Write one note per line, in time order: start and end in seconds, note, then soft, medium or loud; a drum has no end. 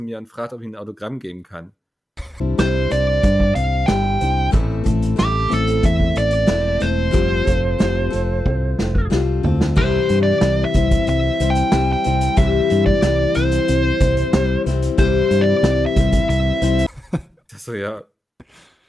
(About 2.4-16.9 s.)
2.40 2.54 C2 medium
2.40 2.57 G3 soft
2.40 2.57 D4 medium
2.40 2.59 E4 soft
2.40 2.58 C5 medium
2.58 2.86 C2 medium
2.58 2.91 G3 medium
2.58 2.91 D4 medium
2.58 2.92 E4 medium
2.58 2.89 C5 medium
2.58 snare loud
2.58 closed hi-hat medium
2.90 3.19 C2 medium
2.90 3.86 G3 soft
2.90 3.87 D4 soft
2.90 3.90 C5 medium
2.90 3.55 D5 medium
2.90 closed hi-hat medium
3.23 3.51 G2 medium
3.23 kick loud
3.23 closed hi-hat medium
3.40 kick medium
3.55 3.83 C2 medium
3.55 3.90 F5 medium
3.55 closed hi-hat medium
3.86 4.16 G1 medium
3.86 4.21 G3 medium
3.86 4.21 D4 medium
3.86 4.21 E4 medium
3.86 4.19 C5 medium
3.86 4.49 G5 medium
3.86 snare loud
3.86 closed hi-hat medium
4.21 4.49 C2 medium
4.21 4.52 G3 soft
4.21 4.53 D4 soft
4.21 4.52 E4 soft
4.21 4.52 C5 soft
4.21 closed hi-hat medium
4.51 4.81 A1 medium
4.51 4.85 A2 medium
4.51 4.86 E3 medium
4.51 4.85 A3 medium
4.51 4.84 C4 medium
4.51 4.83 E4 medium
4.51 4.83 A4 medium
4.51 kick loud
4.51 closed hi-hat medium
4.84 5.14 A1 medium
4.84 5.15 A3 soft
4.84 5.16 C4 soft
4.84 5.16 E4 medium
4.84 5.17 A4 medium
4.84 kick medium
4.84 closed hi-hat medium
5.02 closed hi-hat medium
5.16 5.47 A1 medium
5.16 5.50 A3 medium
5.16 5.49 C4 medium
5.16 5.49 E4 medium
5.16 5.53 G4 medium
5.16 5.47 A4 medium
5.16 snare loud
5.16 closed hi-hat medium
5.48 5.79 A1 medium
5.48 6.45 A3 soft
5.48 6.47 C4 soft
5.48 6.47 E4 soft
5.48 6.48 A4 soft
5.48 closed hi-hat medium
5.53 5.86 A4 medium
5.67 closed hi-hat medium
5.83 6.11 E2 medium
5.83 6.17 E5 loud
5.83 kick medium
5.83 closed hi-hat medium
6.00 kick medium
6.16 6.44 A1 medium
6.16 6.85 D5 loud
6.16 closed hi-hat medium
6.31 closed hi-hat medium
6.46 6.77 E1 medium
6.46 6.81 A3 medium
6.46 6.80 C4 medium
6.46 6.79 E4 medium
6.46 6.79 A4 medium
6.46 snare loud
6.46 closed hi-hat medium
6.80 7.09 E1 medium
6.80 7.12 A3 soft
6.80 7.12 C4 soft
6.80 7.13 E4 soft
6.80 7.12 A4 medium
6.80 9.07 C5 medium
6.80 closed hi-hat medium
7.11 7.42 F1 medium
7.11 7.46 F3 medium
7.11 7.46 G3 medium
7.11 7.47 C4 medium
7.11 7.45 F4 medium
7.11 7.44 A4 medium
7.11 kick loud
7.11 closed hi-hat medium
7.45 7.75 F1 medium
7.45 7.78 C4 soft
7.45 7.79 F4 soft
7.45 7.79 A4 soft
7.45 kick medium
7.45 closed hi-hat medium
7.79 8.08 F1 medium
7.79 8.12 G3 medium
7.79 8.12 C4 medium
7.79 8.11 F4 medium
7.79 8.09 A4 medium
7.79 snare loud
7.79 closed hi-hat medium
8.10 8.41 F1 medium
8.10 9.09 C4 soft
8.10 9.10 F4 medium
8.10 9.10 A4 medium
8.10 closed hi-hat medium
8.46 8.73 C2 medium
8.46 kick loud
8.79 9.07 F1 medium
8.79 snare medium
8.95 kick medium
9.10 9.39 C2 medium
9.10 9.43 G3 medium
9.10 9.43 C4 medium
9.10 9.44 F4 medium
9.10 9.42 A4 medium
9.10 snare medium
9.43 9.79 D2 medium
9.43 9.76 C4 soft
9.43 9.77 F4 medium
9.43 9.76 A4 medium
9.43 floor tom medium
9.61 snare medium
9.76 9.99 C2 medium
9.76 10.74 C3 medium
9.76 12.36 E3 medium
9.76 10.77 G3 medium
9.76 10.77 C4 medium
9.76 10.76 E4 medium
9.76 10.75 C5 medium
9.76 10.17 C5 medium
9.76 kick loud
9.76 crash loud
10.09 10.31 G2 medium
10.09 closed hi-hat medium
10.23 10.65 D5 medium
10.41 10.64 C2 medium
10.41 snare loud
10.41 closed hi-hat medium
10.65 11.08 E5 medium
10.74 10.96 C2 medium
10.74 11.43 G3 soft
10.74 11.42 C4 soft
10.74 11.41 E4 soft
10.74 11.40 C5 medium
10.74 kick medium
10.74 closed hi-hat medium
10.91 kick medium
10.91 closed hi-hat medium
11.07 11.29 C2 medium
11.07 11.49 E5 medium
11.07 closed hi-hat medium
11.40 11.62 C2 medium
11.40 11.70 G3 soft
11.40 11.71 C4 soft
11.40 11.72 E4 medium
11.40 11.73 C5 medium
11.40 closed hi-hat medium
11.50 11.91 G5 medium
11.55 closed hi-hat medium
11.71 11.94 C2 medium
11.71 12.04 G3 medium
11.71 12.05 C4 medium
11.71 12.05 E4 medium
11.71 12.04 C5 medium
11.71 snare loud
11.71 closed hi-hat medium
11.92 12.38 G5 medium
12.04 12.28 C2 medium
12.04 12.36 G3 soft
12.04 12.36 C4 soft
12.04 12.37 E4 medium
12.04 12.37 C5 soft
12.04 closed hi-hat medium
12.21 closed hi-hat medium
12.36 12.59 C2 medium
12.36 13.35 C3 medium
12.36 14.98 E3 medium
12.36 13.37 G3 medium
12.36 13.36 C4 medium
12.36 13.36 E4 medium
12.36 13.35 C5 medium
12.36 12.83 E5 loud
12.36 kick loud
12.36 closed hi-hat medium
12.70 12.93 G2 medium
12.70 closed hi-hat medium
12.86 13.37 D5 medium
12.86 kick medium
13.02 13.25 C2 medium
13.02 snare loud
13.02 closed hi-hat medium
13.35 13.58 C2 medium
13.35 14.02 G3 soft
13.35 14.02 C4 soft
13.35 14.01 E4 soft
13.35 14.00 C5 soft
13.35 14.62 C5 medium
13.35 closed hi-hat medium
13.52 closed hi-hat medium
13.68 13.90 C2 medium
13.68 closed hi-hat medium
14.00 14.22 C2 medium
14.00 14.32 G3 soft
14.00 14.33 C4 soft
14.00 14.34 E4 soft
14.00 14.33 C5 medium
14.00 kick medium
14.00 closed hi-hat medium
14.17 closed hi-hat medium
14.33 14.56 C2 medium
14.33 14.66 G3 medium
14.33 14.66 C4 medium
14.33 14.65 E4 medium
14.33 14.65 C5 medium
14.33 snare loud
14.33 closed hi-hat medium
14.66 14.88 C2 medium
14.66 14.97 G3 soft
14.66 14.98 C4 medium
14.66 14.98 E4 medium
14.66 14.99 C5 medium
14.66 snare soft
14.66 closed hi-hat medium
14.82 closed hi-hat medium
14.98 15.20 C2 medium
14.98 15.96 C3 medium
14.98 16.87 E3 medium
14.98 15.99 G3 medium
14.98 15.99 C4 medium
14.98 15.97 E4 medium
14.98 15.43 C5 medium
14.98 15.97 C5 medium
14.98 kick loud
14.98 closed hi-hat medium
15.31 15.53 G2 medium
15.31 closed hi-hat medium
15.41 15.86 D5 medium
15.63 15.85 C2 medium
15.63 snare loud
15.63 closed hi-hat medium
15.86 16.28 E5 medium
15.96 16.18 C2 medium
15.96 16.64 G3 soft
15.96 16.64 C4 soft
15.96 16.62 E4 medium
15.96 16.61 C5 medium
15.96 kick medium
15.96 closed hi-hat medium
16.12 kick medium
16.12 closed hi-hat medium
16.29 16.51 C2 medium
16.29 16.87 E5 medium
16.29 closed hi-hat medium
16.62 16.84 C2 medium
16.62 16.87 G3 soft
16.62 16.87 C4 soft
16.62 16.87 E4 medium
16.62 16.87 C5 medium
16.62 closed hi-hat medium
16.79 closed hi-hat medium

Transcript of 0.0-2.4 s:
mir und fragt, ob ich ein Autogramm geben kann.